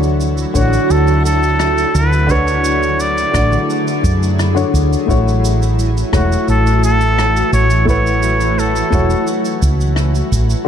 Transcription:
Already playing: D2 D3 F#3 A3 D4 E4 F#4 C#5
0.03 cabasa
0.21 cabasa
0.38 cabasa
0.54 A1 D3 D4 F#4 C#5, kick, cabasa
0.73 cabasa
0.90 D2 A4, cabasa
1.07 cabasa
1.25 A4, cabasa
1.43 cabasa
1.59 cross-stick, cabasa
1.78 cabasa
1.95 D2 B4, cabasa
2.13 cabasa
2.27 D3 D4 F#4 G#4 C#5, kick, cabasa
2.31 B4
2.48 cabasa
2.64 cabasa
2.83 cabasa
3.00 D5, cabasa
3.18 cabasa
3.32 A1 D3 D4 F#4, kick, cross-stick, cabasa
3.36 D5
3.52 cabasa
3.70 cabasa
3.88 cabasa
4.04 F#2, kick, cabasa
4.23 cabasa
4.39 cross-stick, cabasa
4.55 D3 D4 F#4 C#5, cabasa
4.74 D2, kick, cabasa
4.93 cabasa
5.06 A1 E3 A3 E4 F#4, kick
5.10 C#5, cabasa
5.28 cabasa
5.45 cabasa
5.62 cabasa
5.79 cabasa
5.97 cabasa
6.12 E1 A3 E4 F#4 C#5, kick, cross-stick, cabasa
6.32 cabasa
6.48 A1 A4, cabasa
6.67 cabasa
6.84 A4, cabasa
7.01 cabasa
7.18 cross-stick, cabasa
7.37 cabasa
7.53 A1 C#5, cabasa
7.70 cabasa
7.85 A3 E4 F#4 C#5, kick, cabasa
7.90 B4
8.07 cabasa
8.23 cabasa
8.41 cabasa
8.59 A4, cabasa
8.76 cabasa
8.90 E1 A3 E4 F#4, kick, cabasa
8.95 C#5
9.10 cabasa
9.27 cabasa
9.45 cabasa
9.62 C#2, kick, cabasa
9.81 cabasa
9.96 cross-stick, cabasa
10.15 cabasa
10.32 A1, kick, cabasa
10.50 cabasa

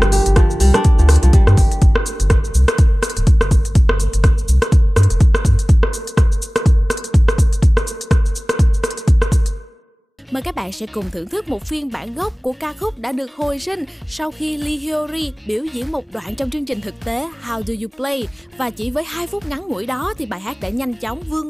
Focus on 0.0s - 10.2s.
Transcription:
Already playing: F3 G3 D4
0.02 G1, cross-stick, cabasa
0.12 G4, open hi-hat, cabasa
0.26 G1, closed hi-hat, cabasa
0.36 F3, kick, cross-stick, closed hi-hat, cabasa
0.50 cabasa
0.60 C2 G3, open hi-hat, cabasa
0.74 D4, cross-stick, closed hi-hat, cabasa
0.84 kick, closed hi-hat, cabasa
0.99 D2 F3, cabasa
1.09 cross-stick, open hi-hat, cabasa
1.16 closed hi-hat
1.23 C2 F3, closed hi-hat, cabasa
1.33 G3, kick, closed hi-hat, cabasa
1.47 G2, cross-stick, cabasa
1.57 G1 G4, kick, open hi-hat, cabasa
1.72 closed hi-hat, cabasa
1.82 G1, kick, closed hi-hat, cabasa
1.96 cross-stick
2.06 closed hi-hat, cabasa
2.20 G1, closed hi-hat, cabasa
2.30 kick, cross-stick, closed hi-hat, cabasa
2.44 cabasa
2.54 C2, cabasa
2.68 cross-stick, closed hi-hat, cabasa
2.78 kick, closed hi-hat, cabasa
3.03 cross-stick, closed hi-hat, cabasa
3.10 closed hi-hat
3.17 D1, closed hi-hat, cabasa
3.27 kick, closed hi-hat, cabasa
3.41 G1, cross-stick, cabasa
3.51 kick, closed hi-hat, cabasa
3.65 closed hi-hat, cabasa
3.75 kick, closed hi-hat, cabasa
3.89 G1, cross-stick
4.00 closed hi-hat, cabasa
4.13 G1, closed hi-hat, cabasa
4.24 kick, cross-stick, closed hi-hat, cabasa
4.38 cabasa
4.48 C2, cabasa
4.62 cross-stick, closed hi-hat, cabasa
4.72 kick, closed hi-hat, cabasa
4.96 G2, cross-stick, closed hi-hat, cabasa
5.03 closed hi-hat
5.10 F1, closed hi-hat, cabasa
5.21 kick, closed hi-hat, cabasa
5.35 cross-stick, cabasa
5.45 G2, kick, closed hi-hat, cabasa
5.59 closed hi-hat, cabasa
5.69 kick, closed hi-hat, cabasa
5.83 cross-stick
5.93 closed hi-hat, cabasa
6.07 closed hi-hat, cabasa
6.17 kick, cross-stick, closed hi-hat, cabasa
6.32 cabasa
6.42 cabasa
6.56 cross-stick, closed hi-hat, cabasa
6.66 kick, closed hi-hat, cabasa
6.90 cross-stick, closed hi-hat, cabasa
6.97 closed hi-hat
7.04 closed hi-hat, cabasa
7.14 kick, closed hi-hat, cabasa
7.28 cross-stick, cabasa
7.38 kick, closed hi-hat, cabasa
7.53 closed hi-hat, cabasa
7.63 kick, closed hi-hat, cabasa
7.77 cross-stick, cabasa
7.87 closed hi-hat, cabasa
8.01 closed hi-hat, cabasa
8.11 kick, cross-stick, closed hi-hat, cabasa
8.26 cabasa
8.36 cabasa
8.49 cross-stick, closed hi-hat, cabasa
8.59 kick, closed hi-hat, cabasa
8.74 cabasa
8.84 cross-stick, closed hi-hat, cabasa
8.91 closed hi-hat
8.97 closed hi-hat, cabasa
9.08 kick, closed hi-hat, cabasa
9.22 cross-stick, cabasa
9.32 kick, closed hi-hat, cabasa
9.46 closed hi-hat, cabasa

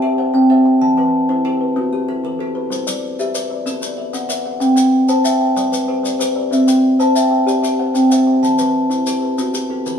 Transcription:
Already playing: G4 D5 G5
0.02 G4 E5
0.18 C5 F#5
0.34 C4 G5
0.50 C5 E5 F#5
0.65 G5
0.81 E3 A5
0.97 E3 B4
1.29 E4 C5
1.45 G4 B4
1.61 B4
1.76 B3 F#4
1.93 B3 G4
2.08 E4 A4
2.24 E3 B4
2.39 E4 G4 A4
2.55 B4
2.70 G3 C5, maracas
2.87 G3 D5, maracas
3.19 G4 E5, maracas
3.35 B4 D5, maracas
3.50 D5
3.66 B3 A4, maracas
3.82 B3 D5, maracas
3.97 B4 E5
4.13 B3 F#5, maracas
4.29 B4 D5 E5, maracas
4.46 F#5
4.60 C4 G5, maracas
4.76 C4 G5, maracas
5.08 C5 A5, maracas
5.24 E5 G5, maracas
5.41 G5
5.56 G3 D5, maracas
5.72 G3 B4, maracas
5.88 G4 C5
6.03 G3 D5, maracas
6.19 G4 B4 C5, maracas
6.36 D5
6.51 C4 E5, maracas
6.68 C4 G5, maracas
6.99 C5 A5, maracas
7.16 E5 G5, maracas
7.31 G5
7.47 G4 D5, maracas
7.63 G4 E5, maracas
7.79 C5 F#5
7.94 C4 G5, maracas
8.10 C5 E5 F#5, maracas
8.27 G5
8.43 E3 A5, maracas
8.58 E3 B4, maracas
8.90 E4 C5, maracas
9.06 G4 B4, maracas
9.22 B4
9.38 B3 F#4, maracas
9.54 B3 G4, maracas
9.70 E4 A4
9.86 E3 B4, maracas

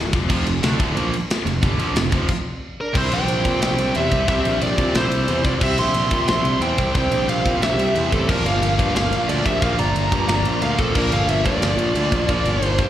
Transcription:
Already playing: D1
0.13 F1 F2 C3 F3, kick, ride
0.29 F1 F2 C3 F3, kick, crash
0.46 F1 F2 C3, ride
0.63 D2 D3 A3 D4, snare, ride
0.79 D1 D2 A2 D3, kick, ride
0.95 A#1 A#2 F3 A#3, ride
1.14 ride
1.30 snare, ride
1.46 F1 F2 C3, ride
1.61 G1 G2 D3 G3, kick, ride
1.78 A#1 A#2 F3 A#3, ride
1.94 F1 F2 C3, snare, ride
2.11 F1 F2 C3 F3, kick, ride
2.28 kick, crash
2.80 D4 A#4
2.93 C2 C3 G3 C4 E4 C5, kick, crash
3.12 A#1 C5 G5, ride
3.28 A#1, ride
3.43 A#2 C3 G3 C4, kick, ride
3.61 A#1 C5 G5, snare, ride
3.78 C2, ride
3.93 E2 C3 G3 C4 E5, ride
3.98 G4
4.12 C2, kick, ride
4.27 C2 C3 G3 C4 G4 E5, kick, ride
4.45 A#1, ride
4.61 A#1 G4 D5, ride
4.77 A#2 C3 G3 C4, kick, ride
4.95 A#1 E4 C5, snare, ride
5.11 C2, ride
5.27 E2 C3 G3 C4, ride
5.44 C2 F4 D5, kick, ride
5.59 C2 C3 G3 C4 G4 E5, kick, crash
5.78 A#1 E5 C6, ride
5.94 A#1, ride
6.10 A#2 C3 G3 C4, kick, ride
6.28 A#1 E5 C6, snare, ride
6.44 C2, ride
6.60 E2 C3 G3 C4 C5 G5, ride
6.78 C2, kick, ride
6.94 C2 C3 G3 C4 C5 G5, kick, ride
7.10 A#1, ride
7.28 A#1 C5 F5, ride
7.44 A#2 C3 G3 C4, kick, ride
7.60 A#1 G4 E5, snare, ride
7.78 C2, ride
7.94 E2 C3 G3 C4, ride
8.12 A1 C4 A4, kick, ride
8.28 A#1 A#2 F3 A#3 D4 A#4, kick, crash
8.45 G1 A#4 F5, ride
8.61 G1, ride
8.78 G2 A#2 F3 A#3, kick, ride
8.95 G1 A#4 F5, snare, ride
9.11 A#1, ride
9.28 D2 A#2 F3 A#3 F4 D5, ride
9.45 A#1 G4 E5, kick, ride
9.61 A#1 A#2 F3 A#3 A#4 F5, kick, ride
9.79 G1 D5 A#5, ride
9.95 G1, ride
10.12 G2 A#2 F3 A#3, kick, ride
10.28 G1 D5 A#5, snare, ride
10.44 A#1, ride
10.62 D2 A#2 F3 A#3 A#4 F5, ride
10.78 A#1 C4 A4, kick, ride
10.95 A#1 A#2 F3 A#3 D4 A#4, kick, crash
11.11 G1 A4 F5, ride
11.27 G1 A#4 E5, ride
11.45 G2 A#2 F3 A#3 F4 D5, kick, ride
11.62 G1, snare, ride
11.78 A#1, ride
11.94 D2 A#2 F3 A#3, ride
12.12 A#1, kick, ride
12.27 A#1 A#2 F3 A#3, kick, ride
12.45 G1, ride
12.61 G1 D#4 C5, ride
12.78 G2 A#2 F3 A#3, kick, ride

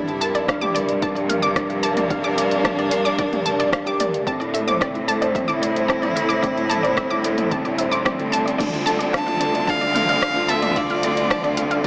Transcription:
Already playing: G2 C3 C4 E4
0.06 F3 G4, closed hi-hat
0.21 A#4 A5, closed hi-hat
0.35 D5, closed hi-hat
0.48 D4 F5, kick, cross-stick, closed hi-hat
0.61 G4 D6, closed hi-hat, mid tom
0.75 A#4 D5, closed hi-hat
0.89 D5, closed hi-hat
1.00 A#3 D4 A5, kick, closed hi-hat
1.15 G4 D5, closed hi-hat
1.29 D4 A#4 F5, closed hi-hat, mid tom
1.42 D5 D6, closed hi-hat
1.55 D4 D5, kick, cross-stick, closed hi-hat
1.70 G4, closed hi-hat
1.83 A#4 A5, closed hi-hat
1.96 D5, closed hi-hat, mid tom
2.10 D4 F5, kick, closed hi-hat
2.23 G4 D6, closed hi-hat
2.37 A#4 D5, closed hi-hat
2.50 D5, closed hi-hat
2.64 D4 A5, kick, cross-stick, closed hi-hat, mid tom
2.78 G4 D5, closed hi-hat
2.91 A#4 F5, closed hi-hat
3.05 D5 D6, closed hi-hat
3.18 D4 D5, kick, closed hi-hat
3.32 G4, closed hi-hat, mid tom
3.45 A#4 A5, closed hi-hat
3.59 D5, closed hi-hat
3.72 D4 F5, kick, cross-stick, closed hi-hat
3.86 G4 D6, closed hi-hat
3.99 A#4 D5, closed hi-hat, mid tom
4.13 D5, closed hi-hat
4.27 A2 D3 C4 A5, kick, closed hi-hat
4.40 E4 D5, closed hi-hat
4.51 G3 A4 E5, closed hi-hat
4.67 C4 C5 D6, closed hi-hat, mid tom
4.81 C4 D5, kick, cross-stick, closed hi-hat
4.95 E4, closed hi-hat
5.01 E4
5.08 A4 A5, closed hi-hat
5.21 C5 D5, closed hi-hat
5.35 C4 E5, kick, closed hi-hat, mid tom
5.48 E4 D6, closed hi-hat
5.61 A4 D5, closed hi-hat
5.76 C5, closed hi-hat
5.88 C4 A5, kick, cross-stick, closed hi-hat
6.02 E4 D5, closed hi-hat, mid tom
6.16 A4 E5, closed hi-hat
6.29 C5 D6, closed hi-hat
6.42 C4 D5, kick, closed hi-hat
6.57 E4, closed hi-hat
6.69 A4 A5, closed hi-hat, mid tom
6.83 C5 D5, closed hi-hat
6.97 C4 E5, kick, cross-stick, closed hi-hat
7.10 E4 D6, closed hi-hat
7.24 A4 D5, closed hi-hat
7.38 C5, closed hi-hat, mid tom
7.51 C4 A5, kick, closed hi-hat
7.65 E4 D5, closed hi-hat
7.78 C5 E5, closed hi-hat
7.91 C6 D6, closed hi-hat
8.05 C4 D5, kick, cross-stick, closed hi-hat, mid tom
8.19 A4, closed hi-hat
8.32 A4 A5, closed hi-hat
8.45 C4 D5, closed hi-hat
8.58 D2 D4 D5, kick, closed hi-hat, mid tom, crash
8.74 F4, closed hi-hat
8.86 A4 A5, closed hi-hat
8.99 D5, closed hi-hat
9.13 D4 F5 A5, kick, cross-stick, closed hi-hat
9.26 F4 F5, closed hi-hat, mid tom
9.39 F4 A4 D5, closed hi-hat
9.55 D5, closed hi-hat
9.67 D4 F5 A5, kick, closed hi-hat
9.81 D5, closed hi-hat
9.95 A4 F5, closed hi-hat, mid tom
10.09 D5 F5, closed hi-hat
10.22 D4 D5, kick, cross-stick, closed hi-hat
10.36 F4, closed hi-hat
10.48 A4 E5 A5, closed hi-hat
10.62 D5, closed hi-hat, mid tom
10.76 D4 D5 F5, kick, closed hi-hat
10.90 F4 F5, closed hi-hat
11.03 A4 D5, closed hi-hat
11.17 D5, closed hi-hat
11.30 D4 A5, kick, cross-stick, closed hi-hat, mid tom
11.44 D5, closed hi-hat
11.57 A4 F5, closed hi-hat
11.71 D5 F5, closed hi-hat

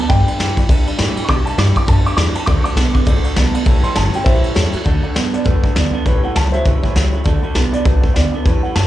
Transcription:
0.07 G2 D3 G3 D4 G4 B4 D5 G5 B5, kick, ride
0.26 D4 G4 B4 D5 G5 B5, muted upright bass stroke, ride
0.39 F#2 G2 E3 G3 D4 G4 B4 D5, snare, ride
0.57 G2 E3 D4 G4 B4 D5 G5 B5, kick, ride
0.69 G2 D3 G3 D4 G4 B4 D5 G5 B5, kick, ride
0.86 D4 G4 B4 D5 G5 B5, muted upright bass stroke, ride
0.97 G2 A2 E3 G3 D4 G4 B4 D5 G5 B5, snare, ride
1.15 G2 E3 D4 G4 B4 D5 G5 B5, muted upright bass stroke, ride
1.25 B2 G3 D4 G4 D5 B5 C#6
1.29 G2 D3 B4 D6, kick, ride
1.45 D4 G4 B4 D5 G5 A5 C#6, muted upright bass stroke, ride
1.57 G2 E3 G3 D4 G4 B4 D5 G5 A5 D6, snare, ride
1.75 G2 E3 D4 G4 B4 D5 G5 D6, muted upright bass stroke, kick, ride
1.86 F#2 G2 D3 G3 D4 G4 B4 D5 G5 A5 B5, kick, ride
2.04 D4 G4 B4 D5 G5 D6, muted upright bass stroke, ride
2.12 G3 C#6
2.16 E2 G2 E3 D4 G4 B4 D5 G5 B5 D6, snare, ride
2.34 G2 E3 D4 G4 B4 D5 G5 A5 B5, muted upright bass stroke, ride
2.46 D2 D3 A3 D4 F#4 A4 D5 F#5 A5 D6, kick, ride
2.60 A4 D5 C#6
2.64 D4 F#4 F#5 A5 D6, muted upright bass stroke, ride
2.76 B1 D3 A3 B3 D4 F#4 A4 D5 F#5 A5, snare, ride
2.93 D3 B3 D4 F#4 A4 D5 F#5 B5, muted upright bass stroke, kick, ride
3.05 C#2 D3 A3 D4 F#4 A4 D5 F#5 B5, kick, ride
3.24 D4 F#4 A4 D5 F#5 A5, muted upright bass stroke, ride
3.36 B1 D3 A3 B3 D4 F#4 A4 D5 F#5 A5, snare, ride
3.53 D3 B3 D4 F#4 A4 D5 F#5 B5, muted upright bass stroke, ride
3.64 A1 A2 E3 G3 C#4 G4 A4 C#5 E5 A5, kick, ride
3.82 G3 C#4 G4 A4 C#5 E5 A5 C6, muted upright bass stroke, ride
3.95 G1 A2 E3 F#3 G3 C#4 G4 A4 C#5 E5 A5, snare, ride
4.13 A2 F#3 G3 C#4 G4 A4 C#5 E5 G5, muted upright bass stroke, ride
4.24 A1 A2 E3 G3 C#4 G4 A4 C5 C#5 E5 A5, kick, ride
4.43 G3 C#4 G4 A4 C#5 E5 A5, muted upright bass stroke, ride
4.54 E2 A2 E3 F#3 G3 C#4 G4 A4 C#5 E5 A5, snare, ride
4.72 A2 F#3 G3 C#4 G4 A4 C#5 E5 A5, muted upright bass stroke, ride
4.84 D2 D3 A3 D4 F#4 A4 D5 F#5 A5, kick, closed hi-hat
5.02 D3 A3 D4 F#4 A4 D5 F#5 A5, muted upright bass stroke
5.14 F#2 D3 A3 B3 D4 F#4 A4 D5 F#5 B5, snare, closed hi-hat
5.32 D3 B3 D4 F#4 A4 D5 F#5 A5, muted upright bass stroke, closed hi-hat
5.44 E2 D3 A3 D4 F#4 A4 B4 D5 F#5 A5, kick, closed hi-hat
5.62 D3 A3 D4 F#4 A4 D5 F#5 A5, muted upright bass stroke, kick
5.74 D2 D3 A3 B3 D4 F#4 A4 D5 F#5, snare, closed hi-hat
5.93 D3 B3 D4 F#4 A4 D5 F#5 A5, muted upright bass stroke
6.05 A1 A2 E3 G3 C#4 G4 A4 B4 C#5 E5 A5, kick, closed hi-hat
6.23 A2 E3 G3 C#4 G4 A4 C#5 E5 F#5 A5, muted upright bass stroke
6.34 C#2 A2 F#3 G3 C#4 G4 A4 C#5 E5 A5, snare, closed hi-hat
6.52 A2 F#3 G3 C#4 G4 A4 C5 C#5 E5 A5, muted upright bass stroke, closed hi-hat
6.63 B1 A2 E3 G3 C#4 G4 A4 C#5 E5 A5, kick, closed hi-hat
6.82 A2 E3 G3 C#4 G4 A4 C#5 E5 G5, muted upright bass stroke, kick
6.95 C#2 A2 F#3 G3 C#4 G4 A4 C#5 E5 F#5, snare, closed hi-hat
7.12 A2 F#3 G3 C#4 G4 A4 C#5 E5 B5, muted upright bass stroke
7.24 D2 D3 A3 D4 F#4 A4 D5 F#5 A5, kick, closed hi-hat
7.42 D3 A3 D4 F#4 A4 D5 F#5 B5, muted upright bass stroke
7.54 B1 D3 A3 B3 D4 F#4 A4 D5 F#5 A5, snare, closed hi-hat
7.72 D3 B3 D4 F#4 A4 D5 F#5 B5, muted upright bass stroke, closed hi-hat
7.85 C#2 D3 A3 D4 F#4 A4 B4 D5 F#5 A5, kick, closed hi-hat
8.00 D3 A4 D5 F#5 A5, muted upright bass stroke, kick
8.05 A3 D4 F#4
8.13 D2 D3 A3 B3 D4 D5 F#5 B5, snare, closed hi-hat
8.17 F#4 A4
8.31 D3 B3 F#4 A4 D5 F#5 A5, muted upright bass stroke
8.35 D4
8.42 E2 A2 B4 C#5 E5 A5, kick, closed hi-hat
8.47 A2 E3 G3 C#4 G4 A4
8.61 A2 E3 G4 A4 C#5 E5 F#5 B5, muted upright bass stroke
8.66 G3 C#4
8.74 F#2 A2 F#3 C#4 G4 C#5 E5 A5, snare, closed hi-hat
8.79 A4

